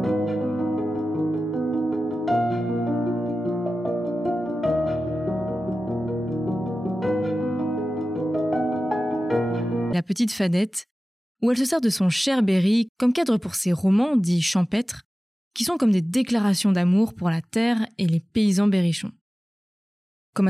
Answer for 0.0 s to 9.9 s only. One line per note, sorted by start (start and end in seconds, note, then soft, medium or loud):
0.03 2.26 G#2 medium
0.03 2.36 B4 medium
0.22 1.13 D#3 soft
0.41 1.52 B3 medium
0.59 0.93 D#4 medium
0.78 1.32 G#4 medium
0.95 1.72 D#4 soft
1.15 2.26 D#3 medium
1.34 1.91 G#4 soft
1.53 2.27 B3 medium
1.73 2.09 D#4 medium
1.92 2.29 G#4 medium
2.11 2.29 D#4 medium
2.28 4.61 A#2 medium
2.28 4.19 F5 medium
2.50 3.44 F3 soft
2.69 3.84 A#3 medium
2.87 3.24 D4 medium
3.06 4.24 F4 soft
3.26 4.03 D4 soft
3.45 4.62 F3 medium
3.66 3.84 D5 soft
3.85 4.63 A#3 soft
3.85 4.22 D5 medium
4.05 4.44 D4 soft
4.25 4.64 F4 soft
4.25 4.63 F5 medium
4.46 4.65 D4 soft
4.63 6.99 D#2 medium
4.63 7.09 D#5 medium
4.86 5.86 A#2 soft
5.07 6.26 D#3 soft
5.27 5.66 F#3 medium
5.48 6.64 A#3 soft
5.68 6.46 F#3 soft
5.87 7.00 A#2 medium
6.08 7.01 A#4 soft
6.28 7.01 D#3 soft
6.47 6.84 F#3 medium
6.66 7.02 A#3 soft
6.85 7.03 F#3 soft
7.02 9.27 G#2 medium
7.02 8.14 B4 medium
7.22 8.14 D#3 soft
7.40 8.51 B3 medium
7.59 7.95 D#4 medium
7.77 8.33 G#4 soft
7.97 8.70 D#4 soft
8.15 9.27 D#3 medium
8.15 8.33 B4 medium
8.34 8.90 G#4 soft
8.34 8.52 D#5 medium
8.52 9.28 B3 soft
8.52 8.89 F#5 medium
8.72 9.09 D#4 medium
8.91 9.29 G#4 medium
8.91 9.28 G#5 medium
9.11 9.30 D#4 medium
9.30 9.93 A#2 medium
9.30 9.93 A#4 medium
9.50 9.93 F3 soft
9.71 9.93 A#3 medium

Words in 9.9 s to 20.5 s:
La Petite Fadette, où elle se sert de son cher Berry comme cadre pour ses romans dits champêtres, qui sont comme des déclarations d'amour pour la terre et les paysans berrichons. Comme